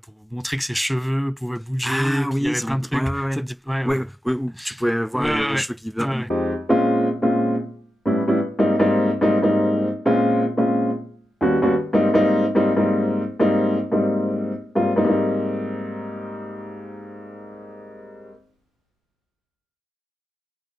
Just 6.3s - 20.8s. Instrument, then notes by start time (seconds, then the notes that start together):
upright piano
Already playing: F2 G#3 C4 D#4 G4
6.69 A#2 G#3 C4 C#4 F4
7.22 A#2 G#3 C4 C#4 F4
8.06 A2 G3 B3 C#4 E4
8.28 A2 G3 B3 C#4 E4
8.59 G#2 G3 A#3 C4 D#4
8.79 G#2 G3 A#3 C4 D#4
9.21 G#2 G3 A#3 C4 D#4
9.42 G#2 G3 A#3 C4 D#4
10.06 A#2 G#3 C4 C#4 F4
10.57 A#2 G#3 C4 C#4 F4
11.41 D#2 G3 B3 C#4 F#4
11.62 D#2 G3 B3 C#4 F#4
11.93 G#2 G3 A#3 C4 D#4
12.14 G#2 G3 A#3 C4 D#4
12.55 G#2 G3 A#3 C4 D#4
12.77 G#2 G3 A#3 C4 D#4
13.40 G#2 G3 A#3 C4 D#4
13.92 G#2 G3 A#3 C4 D#4
14.75 G#2 G3 A#3 C4 F4
14.96 G#2 G3 A#3 C4 D#4
15.05 G#2 G3 A#3 C4
15.09 D#4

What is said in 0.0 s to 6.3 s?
pour montrer que ses cheveux pouvaient bouger, Ah oui, y avait plein de trucs. ouais, ouais, ouais. Ça te dit- ouais, ouais. Ouais, ouais, où tu pouvais voir Ouais, les ouais, cheveux qui, ouais, ouais.